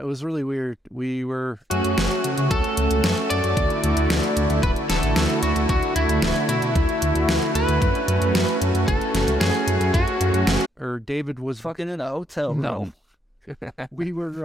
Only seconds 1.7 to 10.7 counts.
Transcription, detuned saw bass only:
1.71 1.82 F#2 medium
1.84 1.95 F#2 medium
1.98 2.08 F#1 loud
2.24 2.35 C#3 loud
2.38 2.48 C#3 medium
2.51 2.61 C#2 loud
2.78 2.88 C#2 medium
2.91 3.01 C#2 medium
3.04 3.15 F#2 loud
3.31 3.41 F#2 medium
3.44 3.55 F#2 medium
3.57 3.68 D2 loud
3.84 3.94 D2 medium
3.97 4.08 D2 medium
4.10 4.21 D2 loud
4.37 4.47 D2 medium
4.50 4.61 D2 medium
4.63 4.74 D1 loud
4.90 5.00 D1 medium
5.03 5.14 A1 medium
5.16 5.27 D2 loud
5.43 5.53 D2 medium
5.56 5.67 D2 medium
5.69 5.80 D2 loud
5.96 6.07 D2 medium
6.09 6.20 D2 medium
6.22 6.33 D1 loud
6.49 6.60 B2 medium
6.62 6.73 B2 medium
6.75 6.86 D2 loud
7.02 7.13 D2 medium
7.15 7.26 D2 medium
7.28 7.39 D2 loud
7.55 7.66 D2 medium
7.69 7.79 D2 medium
7.82 7.92 F#2 loud
8.08 8.19 F#2 medium
8.21 8.32 F#2 medium
8.35 8.45 F#2 loud
8.61 8.72 F#2 medium
8.74 8.85 F#2 medium
8.88 8.99 F#1 loud
9.14 9.25 F#1 medium
9.27 9.38 C#2 medium
9.41 9.52 F#2 loud
9.67 9.78 F#2 medium
9.80 9.91 F#2 medium
9.94 10.05 F#2 loud
10.20 10.31 F#2 medium
10.34 10.45 F#2 medium
10.47 10.58 F#1 loud

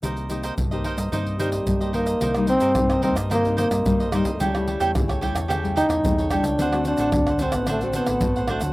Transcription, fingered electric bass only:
0.03 0.50 C2 medium
0.57 0.81 C2 medium
0.97 1.10 G2 medium
1.12 1.59 G2 medium
1.67 2.14 G2 medium
2.22 2.57 C2 medium
2.62 2.74 G2 medium
2.77 3.17 C2 medium
3.17 3.64 G2 medium
3.71 3.83 G2 medium
3.85 4.21 G2 medium
4.25 4.38 C2 medium
4.41 4.76 C#2 loud
4.80 4.92 E2 medium
4.95 5.35 C#2 medium
5.35 5.82 E2 medium
5.89 6.01 E2 medium
6.03 6.39 E2 medium
6.43 6.56 C#2 medium
6.58 6.93 D2 loud
6.98 7.11 A1 medium
7.13 7.55 D2 medium
7.53 8.00 A1 medium
8.07 8.20 A1 medium
8.22 8.57 A1 medium
8.62 8.73 D2 loud

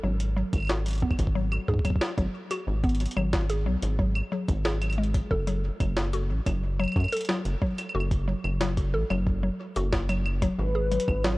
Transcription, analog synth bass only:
0.03 0.43 G#1 loud
0.53 1.04 G#1 medium
1.02 1.13 B1 loud
1.19 1.58 G#1 loud
1.68 1.79 G#2 medium
2.18 2.28 G#1 medium
2.67 3.07 G#1 loud
3.17 3.68 G#1 medium
3.66 3.76 B1 loud
3.82 4.22 G#1 loud
4.49 5.21 G#1 loud
5.31 5.70 F#1 loud
5.80 6.31 F#1 medium
6.30 6.40 A1 loud
6.46 6.86 F#1 loud
6.96 7.06 F#2 medium
7.45 7.55 F#1 medium
7.95 8.34 F#1 loud
8.44 8.95 F#1 medium
8.94 9.04 A1 loud
9.10 9.50 F#1 loud
9.76 10.49 F#1 loud
10.58 10.98 G#1 loud
11.08 11.38 G#1 medium

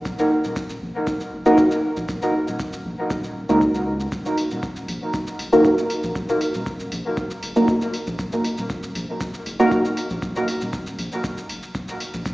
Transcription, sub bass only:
0.05 0.15 D#1 loud
0.44 0.53 D#1 loud
0.70 0.78 D#1 medium
0.82 0.92 A#1 loud
1.32 1.42 F#1 medium
1.97 2.06 A#1 loud
2.09 2.19 D#1 loud
2.47 2.56 D#1 loud
2.73 2.82 D#1 medium
2.85 2.95 A#1 loud
3.10 3.44 D#1 medium
3.49 4.07 C#2 loud
4.12 4.22 D#1 medium
4.51 4.60 D#1 loud
4.76 4.85 D#1 medium
4.88 4.98 A#1 loud
5.39 5.49 F#1 medium
6.03 6.12 A#1 medium
6.16 6.25 D#1 medium
6.54 6.63 D#1 loud
6.80 6.89 D#1 medium
6.92 7.02 A#1 loud
7.43 7.53 F#1 medium
8.07 8.16 A#1 medium
8.19 8.29 D#1 medium
8.58 8.67 D#1 loud
8.83 8.92 D#1 medium
8.95 9.05 A#1 loud
9.46 9.56 F#1 medium
10.10 10.19 A#1 medium
10.22 10.32 D#1 loud
10.61 10.70 D#1 loud
10.87 10.95 D#1 medium
10.99 11.08 A#1 loud
11.49 11.59 F#1 medium
12.14 12.23 A#1 medium
12.26 12.34 D#1 loud

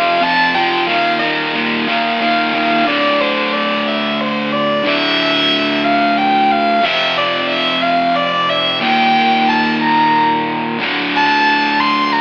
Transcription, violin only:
0.00 0.24 F5 medium
0.23 0.56 A5 loud
0.54 0.86 G5 loud
0.87 1.21 F5 loud
1.19 1.53 D#5 medium
1.87 2.17 F5 medium
2.20 2.51 F5 medium
2.52 2.88 F5 medium
2.87 3.22 D5 loud
3.21 3.54 C5 medium
3.53 3.89 D5 medium
3.87 4.22 E5 medium
4.20 4.54 C5 medium
4.52 4.87 D5 medium
4.86 5.86 E5 loud
5.84 6.18 F5 loud
6.17 6.53 G5 medium
6.51 6.86 F5 loud
6.84 7.18 E5 loud
7.17 7.49 D5 loud
7.50 7.83 E5 loud
7.82 8.17 F5 loud
8.16 8.51 D5 loud
8.49 8.82 E5 loud
8.82 9.50 G5 loud
9.48 9.81 A5 loud
9.82 10.52 A#5 loud
11.15 11.81 A5 loud
11.80 12.14 C6 loud
12.12 12.20 A#5 loud

